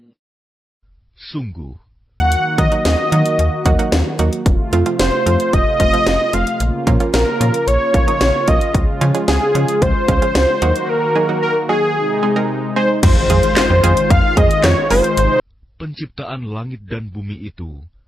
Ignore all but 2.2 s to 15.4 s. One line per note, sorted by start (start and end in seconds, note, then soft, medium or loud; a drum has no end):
2.20 2.36 D#2 loud
2.20 4.44 D#3 medium
2.20 2.48 F#3 medium
2.20 2.48 A#3 medium
2.20 4.44 A#3 medium
2.20 2.48 D#4 medium
2.20 2.48 F#4 medium
2.20 4.44 F#4 medium
2.20 2.58 F#5 loud
2.32 closed hi-hat medium
2.58 2.69 D#3 loud
2.58 2.69 F#3 medium
2.58 2.69 A#3 medium
2.58 2.69 D#4 medium
2.58 2.69 F#4 medium
2.58 2.83 D#5 medium
2.58 kick medium
2.58 closed hi-hat medium
2.72 2.93 F#3 medium
2.72 2.92 A#3 medium
2.72 2.92 D#4 medium
2.72 2.92 F#4 medium
2.72 closed hi-hat soft
2.85 2.96 D#2 loud
2.85 3.88 D#5 medium
2.85 snare loud
2.85 closed hi-hat medium
3.12 3.22 D#3 loud
3.12 3.33 F#3 medium
3.12 3.33 A#3 medium
3.12 3.33 D#4 medium
3.12 3.33 F#4 medium
3.12 closed hi-hat medium
3.26 closed hi-hat medium
3.39 3.49 D#2 loud
3.39 closed hi-hat medium
3.66 3.76 D#2 loud
3.66 3.76 F#3 medium
3.66 3.76 A#3 medium
3.66 3.76 D#4 medium
3.66 3.76 F#4 loud
3.66 kick medium
3.66 closed hi-hat medium
3.79 4.00 F#3 medium
3.79 4.00 A#3 medium
3.79 4.00 D#4 medium
3.79 4.00 F#4 medium
3.79 closed hi-hat medium
3.92 4.03 D#2 loud
3.92 snare loud
3.92 closed hi-hat medium
4.19 4.30 D#2 loud
4.19 4.40 F#3 medium
4.19 4.40 A#3 medium
4.19 4.40 D#4 medium
4.19 4.40 F#4 loud
4.19 closed hi-hat medium
4.33 closed hi-hat soft
4.46 4.56 F1 loud
4.46 6.58 C3 medium
4.46 6.58 A3 medium
4.46 6.58 F4 medium
4.46 kick loud
4.46 closed hi-hat medium
4.73 4.83 F2 loud
4.73 4.83 F3 medium
4.73 4.83 A3 medium
4.73 4.83 C4 medium
4.73 4.83 F4 loud
4.73 closed hi-hat medium
4.86 5.07 F3 medium
4.86 5.07 A3 medium
4.86 5.07 C4 medium
4.86 5.07 F4 medium
4.86 closed hi-hat soft
4.99 5.10 F1 loud
4.99 5.55 C5 medium
4.99 snare loud
4.99 closed hi-hat medium
5.26 5.37 F2 loud
5.26 5.47 F3 medium
5.26 5.47 A3 medium
5.26 5.47 C4 medium
5.26 5.47 F4 medium
5.26 closed hi-hat medium
5.40 closed hi-hat medium
5.53 5.64 F1 loud
5.53 5.79 D#5 medium
5.53 kick medium
5.53 closed hi-hat medium
5.80 5.90 F1 loud
5.80 5.90 F3 medium
5.80 5.90 A3 medium
5.80 5.90 C4 medium
5.80 5.90 F4 medium
5.80 6.35 D#5 loud
5.80 kick medium
5.80 closed hi-hat medium
5.93 6.14 F3 medium
5.93 6.14 A3 medium
5.93 6.14 C4 medium
5.93 6.14 F4 medium
5.93 closed hi-hat medium
6.07 6.17 F1 loud
6.07 snare loud
6.07 closed hi-hat medium
6.33 6.44 F1 loud
6.33 6.54 F3 medium
6.33 6.54 A3 medium
6.33 6.54 C4 medium
6.33 6.54 F4 medium
6.33 6.60 F5 loud
6.33 closed hi-hat medium
6.47 closed hi-hat soft
6.60 6.71 A#1 loud
6.60 10.58 C#3 medium
6.60 8.72 A#3 medium
6.60 10.58 F4 medium
6.60 closed hi-hat medium
6.87 6.97 A#2 loud
6.87 6.97 F3 medium
6.87 6.97 A#3 medium
6.87 6.97 C#4 medium
6.87 6.97 F4 loud
6.87 kick medium
6.87 closed hi-hat medium
7.00 7.21 F3 medium
7.00 7.21 A#3 medium
7.00 7.21 C#4 medium
7.00 7.21 F4 medium
7.00 closed hi-hat soft
7.14 7.24 A#1 loud
7.14 7.69 A#4 medium
7.14 snare loud
7.14 closed hi-hat medium
7.41 7.51 A#2 medium
7.41 7.61 F3 medium
7.41 7.61 A#3 medium
7.41 7.61 C#4 medium
7.41 7.61 F4 medium
7.41 closed hi-hat medium
7.54 closed hi-hat medium
7.67 7.78 A#1 medium
7.67 7.93 C#5 medium
7.67 closed hi-hat medium
7.94 8.05 A#1 medium
7.94 8.05 F3 medium
7.94 8.05 A#3 medium
7.94 8.05 C#4 medium
7.94 8.05 F4 medium
7.94 8.49 C#5 loud
7.94 kick medium
7.94 closed hi-hat medium
8.08 8.28 F3 medium
8.08 8.28 A#3 medium
8.08 8.28 C#4 medium
8.08 8.28 D#4 medium
8.08 closed hi-hat medium
8.21 8.31 A#1 loud
8.21 snare loud
8.21 closed hi-hat medium
8.48 8.58 A#1 medium
8.48 8.68 F3 medium
8.48 8.68 A#3 medium
8.48 8.68 C#4 medium
8.48 8.68 F4 medium
8.48 8.75 D#5 loud
8.48 kick medium
8.48 closed hi-hat medium
8.61 closed hi-hat soft
8.75 8.85 C#2 loud
8.75 10.60 G#3 medium
8.75 kick loud
8.75 closed hi-hat medium
9.01 9.12 C#3 loud
9.01 9.12 F3 medium
9.01 9.12 G#3 medium
9.01 9.12 C#4 medium
9.01 9.12 F4 loud
9.01 closed hi-hat medium
9.15 9.35 F3 medium
9.15 9.35 G#3 medium
9.15 9.35 C#4 medium
9.15 9.35 G#4 medium
9.15 closed hi-hat soft
9.28 9.39 C#2 loud
9.28 9.83 G#4 loud
9.28 snare loud
9.28 closed hi-hat medium
9.55 9.65 C#3 loud
9.55 9.75 F3 medium
9.55 9.75 G#3 medium
9.55 9.75 C#4 medium
9.55 9.75 F4 medium
9.55 closed hi-hat medium
9.68 closed hi-hat medium
9.82 9.92 C#2 loud
9.82 10.90 C5 loud
9.82 kick medium
9.82 closed hi-hat medium
10.08 10.19 C#2 loud
10.08 10.19 F3 medium
10.08 10.19 G#3 medium
10.08 10.19 C#4 medium
10.08 10.19 F4 medium
10.08 kick loud
10.08 closed hi-hat medium
10.22 10.42 F3 medium
10.22 10.42 G#3 medium
10.22 10.42 C#4 medium
10.22 10.42 F4 medium
10.22 closed hi-hat medium
10.35 10.46 C#2 loud
10.35 snare loud
10.35 closed hi-hat medium
10.62 10.72 D#2 loud
10.62 11.95 D#3 medium
10.62 11.05 F#3 medium
10.62 11.95 A#3 medium
10.62 11.05 A#3 medium
10.62 11.05 D#4 medium
10.62 11.95 F#4 medium
10.62 11.05 F#4 loud
10.62 closed hi-hat medium
10.76 closed hi-hat soft
10.89 11.42 A#4 loud
11.16 11.26 F#3 medium
11.16 11.26 A#3 medium
11.16 11.26 D#4 medium
11.16 11.26 G#4 medium
11.29 11.50 F#3 medium
11.29 11.50 A#3 medium
11.29 11.50 D#4 medium
11.29 11.50 F#4 medium
11.42 11.55 A#4 medium
11.69 11.90 F#3 medium
11.69 11.90 A#3 medium
11.69 11.90 D#4 medium
11.69 11.90 F#4 medium
11.69 12.46 G#4 medium
11.96 13.02 C3 medium
11.96 13.02 G#3 medium
11.96 13.02 D#4 medium
12.23 12.33 G#3 medium
12.23 12.33 C4 medium
12.23 12.33 D#4 medium
12.23 12.33 G#4 medium
12.36 12.57 G#3 medium
12.36 12.57 C4 medium
12.36 12.57 D#4 medium
12.36 12.57 A#4 medium
12.76 12.97 G#3 medium
12.76 12.97 C4 medium
12.76 12.97 D#4 medium
12.76 12.97 G#4 medium
12.76 12.88 C5 medium
13.03 13.13 F2 loud
13.03 15.15 D#3 medium
13.03 15.40 G#3 medium
13.03 15.15 F4 medium
13.03 14.12 C5 loud
13.03 kick loud
13.03 closed hi-hat medium
13.03 crash loud
13.03 impact medium
13.30 13.40 F2 loud
13.30 13.50 G#3 medium
13.30 13.50 C4 medium
13.30 13.50 F4 medium
13.30 13.50 G#4 medium
13.30 closed hi-hat medium
13.43 closed hi-hat soft
13.57 snare loud
13.57 clap medium
13.57 closed hi-hat medium
13.70 13.80 F2 loud
13.83 13.94 F2 loud
13.83 14.04 G#3 loud
13.83 14.04 C4 medium
13.83 14.04 F4 medium
13.83 14.04 G#4 loud
13.83 closed hi-hat medium
13.97 closed hi-hat medium
14.10 14.21 F2 loud
14.10 14.38 F5 loud
14.10 kick medium
14.10 closed hi-hat medium
14.37 14.47 F2 loud
14.37 14.58 G#3 medium
14.37 14.58 C4 medium
14.37 14.58 F4 medium
14.37 14.58 G#4 medium
14.37 14.65 D#5 loud
14.37 kick loud
14.37 closed hi-hat medium
14.51 closed hi-hat medium
14.64 14.74 F2 loud
14.64 14.90 C#5 loud
14.64 snare loud
14.64 clap medium
14.64 closed hi-hat medium
14.90 15.01 F#1 medium
14.90 15.11 G#3 medium
14.90 15.11 C4 medium
14.90 15.11 F4 medium
14.90 15.11 G#4 medium
14.90 15.40 C5 loud
14.90 open hi-hat medium
15.04 closed hi-hat soft
15.17 15.28 G#1 loud
15.17 15.40 C3 medium
15.17 15.40 D#4 medium
15.17 closed hi-hat medium